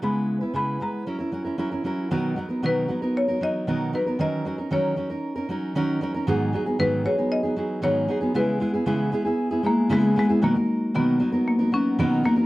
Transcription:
X:1
M:4/4
L:1/16
Q:1/4=116
K:B
V:1 name="Marimba"
b4 b2 a8 z2 | z4 B4 c2 d4 B2 | d4 c8- c2 z2 | z4 B2 c2 d4 c4 |
B8- B2 A,2 G,2 G,2 | A,4 B,4 A,2 C2 B,2 A,2 |]
V:2 name="Steel-string acoustic guitar"
[C,G,B,EB]3 [B,EB] [C,G,B,EB]2 [G,B,EB]2 [F,CEA] [CEA] [F,CEA] [CEA] [F,CEA] [CEA] [F,CEA]2 | [B,,D,F,B,DA]2 [F,B,DA] [F,B,DA] [B,,D,F,B,DA]2 [F,B,DA] [F,B,DA]2 [F,B,DA] [F,B,DA]2 [B,,D,F,B,DA]2 [F,B,DA] [F,B,DA] | [D,F,CDA]2 [F,CDA] [CDA] [D,F,CDA]2 [F,CDA] [CDA]2 [CDA] [F,CDA]2 [D,F,CDA]2 [F,CDA] [CDA] | [G,,D,F,B,DG]2 [F,B,DG] [F,B,DG] [G,,D,F,B,DG]2 [F,B,DG] [F,B,DG]2 [F,B,DG] [F,B,DG]2 [G,,D,F,B,DG]2 [F,B,DG] [F,B,DG] |
[C,G,B,EG]2 [G,B,EG] [B,EG] [C,G,B,EG]2 [G,B,EG] [B,EG]2 [B,EG] [G,B,EG]2 [C,G,B,EG]2 [G,B,EG] [B,EG] | [B,,D,F,B,DA] [F,DA]3 [B,,D,F,B,DA]2 [F,B,DA] [F,B,DA]2 [F,B,DA] [F,B,DA]2 [B,,D,F,B,DA]2 [F,B,DA] [F,B,DA] |]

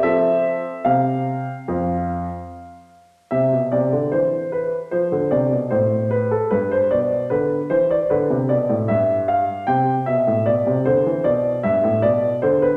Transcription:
X:1
M:4/4
L:1/16
Q:1/4=76
K:F
V:1 name="Grand piano"
e4 f8- f2 z2 | [K:C] e2 d2 c2 B2 c2 d2 c2 B A | B c d2 B2 c d B2 d2 e2 f2 | g2 e2 d2 c2 d2 e2 d2 c B |]
V:2 name="Grand piano" clef=bass
[F,CA]4 C,4 F,,4 z4 | [K:C] C, B,, C, D, E,4 F, D, C, B,, A,,4 | G,,2 B,,2 D,2 E,2 D, C, B,, A,, G,,4 | C,2 B,, A,, B,, C, D, E, B,,2 G,, A,, B,,2 D,2 |]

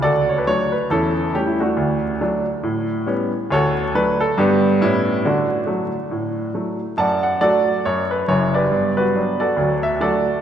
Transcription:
X:1
M:4/4
L:1/16
Q:"Swing" 1/4=138
K:D
V:1 name="Grand piano"
[FAd]2 c B c2 B2 [CEA]4 G E [A,DF]2- | [A,DF]12- [A,DF]2 z2 | [FAc]4 B2 A2 [B,DG]4 [B,CE]4 | [A,DF]12- [A,DF]2 z2 |
[dfa]2 f2 [FAd]4 c2 B2 c2 [GBd]2- | [GBd]2 [FGB]4 [FAd]4 e2 [FAd]4 |]
V:2 name="Grand piano" clef=bass
D,,4 [F,A,D]4 E,,4 [G,A,C]4 | D,,4 [F,A,D]4 A,,4 [G,B,C]4 | D,,4 [F,A,D]4 [G,,G,]4 [A,,G,]4 | D,4 [F,A,]4 A,,4 [F,A,]4 |
F,,4 [F,A,D]4 F,,4 [F,,,F,,]4 | [G,,B,]4 [F,B,D]4 [D,,F,]4 [F,A,D]4 |]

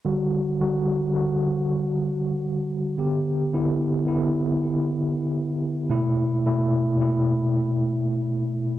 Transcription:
X:1
M:4/4
L:1/16
Q:1/4=82
K:Dmix
V:1 name="Tine electric piano"
[D,G,F]3 [D,G,F]3 [D,G,F]8- [D,G,F]2 | [D,B,G]3 [D,B,E] z2 [D,B,E]8- [D,B,E]2 | [B,,A,E]3 [B,,A,E]3 [B,,A,E]8- [B,,A,E]2 |]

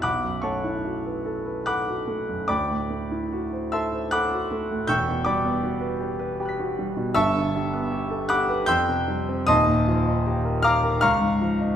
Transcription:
X:1
M:3/4
L:1/16
Q:1/4=77
K:Bm
V:1 name="Grand piano"
[fbd'f']2 [cfac']4 z2 [fbd'f']4 | [dgbd']6 [ea=c'e']2 [fbd'f']4 | [gc'e'g']2 [dgbd']4 z2 [gbf'b']4 | [eac'e']6 [fbd'f']2 [g=c'e'g']4 |
[^da=c'^d']6 [^e^a=d'^e']2 [ea^c'e']4 |]
V:2 name="Grand piano"
B,,, F,, A, E F B A B A F A, F,, | D,, A,, A, E F =c A c A F A, A,, | [E,,,E,,] B,, G, B, F B G B G F G, B,, | [G,,,G,,] D, G, B, G A G B =F,, =C, G, =C |
[^D,,,^D,,] ^A,, ^E, ^D G ^A ^E A C,, ^G,, E, D |]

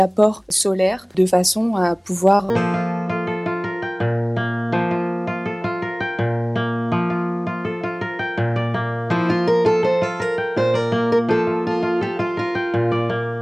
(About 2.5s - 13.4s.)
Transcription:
X:1
M:12/8
L:1/8
Q:3/8=110
K:F
V:1 name="Steel-string acoustic guitar"
A3 z8 z | z12 | z12 | E F B A c A B2 c B2 B |
A2 F2 G F F4 z2 |]
V:2 name="Kora"
c F3 A2 B g3 z2 | c F3 A2 B g3 z2 | z F3 A2 B g2 d3 | c F3 A2 B g2 d3 |
c F3 A2 B g2 d3 |]
V:3 name="Kora"
F,2 z F2 F z2 B,,2 B,2 | F,2 z F2 F z2 B,,2 B,2 | F,2 z F2 F z2 B,,2 B,2 | F,2 z F2 F z2 B,,2 B,2 |
F,2 z F2 F z2 B,,2 B,2 |]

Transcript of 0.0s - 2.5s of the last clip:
apports solaires de façon à pouvoir